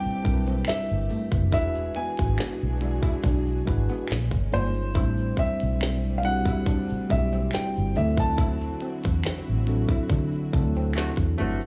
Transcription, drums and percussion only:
0.03 shaker
0.25 kick, closed hi-hat
0.47 shaker
0.65 finger snap, closed hi-hat, shaker
0.69 snare
0.89 shaker
1.10 open hi-hat, shaker
1.31 kick, shaker
1.52 kick, closed hi-hat, shaker
1.74 shaker
1.95 closed hi-hat
2.17 kick, closed hi-hat, shaker
2.38 finger snap, snare, closed hi-hat, shaker
2.61 shaker
2.81 closed hi-hat
3.02 kick, shaker
3.22 kick, closed hi-hat, shaker
3.45 shaker
3.67 kick, closed hi-hat
3.89 shaker
4.08 finger snap, closed hi-hat, shaker
4.12 snare
4.31 kick, shaker
4.52 open hi-hat, shaker
4.74 shaker
4.94 kick, closed hi-hat, shaker
5.17 shaker
5.37 kick, closed hi-hat
5.60 closed hi-hat, shaker
5.81 finger snap, snare, closed hi-hat, shaker
6.04 shaker
6.23 closed hi-hat
6.45 kick, shaker
6.66 kick, closed hi-hat, shaker
6.89 shaker
7.10 kick, closed hi-hat
7.32 shaker
7.51 finger snap, snare, closed hi-hat, shaker
7.76 shaker
7.95 open hi-hat, shaker
8.17 kick, shaker
8.37 kick, closed hi-hat, shaker
8.60 shaker
8.81 closed hi-hat
9.03 kick, closed hi-hat, shaker
9.24 finger snap, snare, closed hi-hat, shaker
9.47 shaker
9.67 closed hi-hat
9.89 kick, shaker
10.09 kick, closed hi-hat, shaker
10.32 shaker
10.53 kick, closed hi-hat
10.75 shaker
10.93 finger snap, closed hi-hat, shaker
10.98 snare
11.16 kick, closed hi-hat, shaker
11.38 closed hi-hat, shaker
11.61 shaker

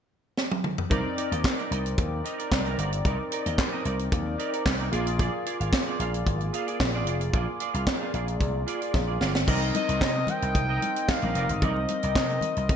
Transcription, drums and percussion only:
0.38 snare
0.52 high tom
0.64 mid tom
0.78 floor tom
0.91 kick, closed hi-hat
1.18 closed hi-hat
1.32 closed hi-hat
1.44 kick, snare, clap
1.59 closed hi-hat
1.72 closed hi-hat
1.86 closed hi-hat
1.98 kick, closed hi-hat
2.25 closed hi-hat
2.39 closed hi-hat
2.52 kick, snare, clap
2.66 closed hi-hat
2.79 closed hi-hat
2.92 closed hi-hat
3.05 kick, closed hi-hat
3.32 closed hi-hat
3.46 closed hi-hat
3.58 kick, snare, clap
3.85 closed hi-hat
3.99 closed hi-hat
4.12 kick, closed hi-hat
4.39 closed hi-hat
4.53 closed hi-hat
4.66 kick, snare, clap
4.79 closed hi-hat
4.93 closed hi-hat
5.07 closed hi-hat
5.19 kick, closed hi-hat
5.46 closed hi-hat
5.61 closed hi-hat
5.73 kick, snare, clap
6.00 closed hi-hat
6.14 closed hi-hat
6.27 kick, closed hi-hat
6.41 closed hi-hat
6.54 closed hi-hat
6.68 closed hi-hat
6.80 kick, snare, clap
7.07 closed hi-hat
7.21 closed hi-hat
7.33 kick, closed hi-hat
7.60 closed hi-hat
7.74 closed hi-hat
7.87 kick, snare, clap
8.14 closed hi-hat
8.28 closed hi-hat
8.40 kick, closed hi-hat
8.68 closed hi-hat
8.82 closed hi-hat
8.94 kick, snare
9.21 snare
9.35 snare
9.48 kick, crash, muted conga, low conga
9.62 closed hi-hat
9.74 closed hi-hat, high conga
9.89 closed hi-hat
10.01 kick, snare, clap, muted conga
10.16 muted conga
10.27 closed hi-hat, high conga, low conga
10.42 closed hi-hat
10.55 kick, closed hi-hat, muted conga
10.82 closed hi-hat, high conga
10.96 closed hi-hat
11.09 kick, snare, clap, muted conga
11.22 closed hi-hat, muted conga, high conga
11.35 closed hi-hat
11.49 closed hi-hat
11.62 kick, closed hi-hat, low conga
11.76 muted conga
11.88 closed hi-hat, high conga
12.03 closed hi-hat
12.15 kick, snare, clap, muted conga
12.30 closed hi-hat, muted conga
12.41 closed hi-hat, high conga, low conga
12.56 closed hi-hat
12.69 kick, closed hi-hat, muted conga

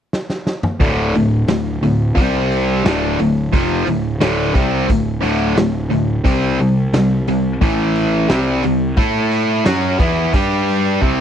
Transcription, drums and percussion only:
0.13 snare
0.30 snare
0.47 snare
0.63 mid tom
0.80 kick, open hi-hat
1.15 open hi-hat
1.48 snare, open hi-hat
1.83 open hi-hat
2.17 kick, open hi-hat
2.51 open hi-hat
2.85 snare, open hi-hat
3.19 open hi-hat
3.53 kick, open hi-hat
3.87 open hi-hat
4.21 snare, open hi-hat
4.55 kick, open hi-hat
4.89 kick, open hi-hat
5.23 open hi-hat
5.57 snare, open hi-hat
5.92 open hi-hat
6.25 kick, open hi-hat
6.60 open hi-hat
6.93 snare, open hi-hat
7.27 open hi-hat
7.62 kick, open hi-hat
7.96 open hi-hat
8.29 snare, open hi-hat
8.63 open hi-hat
8.97 kick, open hi-hat
9.31 open hi-hat
9.65 snare, open hi-hat
10.00 kick, open hi-hat
10.33 kick, open hi-hat
10.68 open hi-hat
11.02 kick

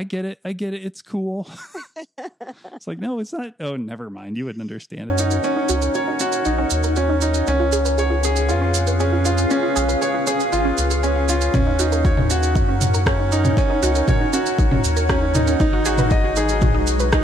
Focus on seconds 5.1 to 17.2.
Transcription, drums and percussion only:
5.18 shaker
5.31 shaker
5.43 shaker
5.69 shaker
5.82 shaker
5.94 shaker
6.20 shaker
6.32 shaker
6.45 shaker
6.70 shaker
6.83 shaker
6.96 shaker
7.21 shaker
7.34 shaker
7.47 shaker
7.72 shaker
7.85 shaker
7.98 shaker
8.24 shaker
8.36 shaker
8.49 shaker
8.74 shaker
8.87 shaker
9.00 shaker
9.25 shaker
9.38 shaker
9.50 shaker
9.76 shaker
9.89 shaker
10.02 shaker
10.27 shaker
10.40 shaker
10.53 shaker
10.78 shaker
10.91 shaker
11.03 shaker
11.29 shaker
11.41 shaker
11.54 kick, mid tom, shaker
11.79 shaker
11.92 shaker
12.05 kick, shaker
12.17 mid tom
12.30 shaker
12.43 shaker
12.56 kick, shaker
12.81 mid tom, shaker
12.94 shaker
13.06 kick, cross-stick, shaker
13.32 shaker
13.45 mid tom, shaker
13.57 kick, shaker
13.83 shaker
13.95 shaker
14.08 kick, mid tom, shaker
14.33 shaker
14.46 shaker
14.59 kick, shaker
14.71 mid tom
14.84 shaker
14.97 shaker
15.09 kick, cross-stick, shaker
15.35 mid tom, shaker
15.47 shaker
15.60 kick, shaker
15.85 shaker
15.98 mid tom, shaker
16.11 kick, shaker
16.36 shaker
16.49 shaker
16.61 kick, mid tom, shaker
16.87 shaker
17.00 shaker
17.13 kick, cross-stick, shaker

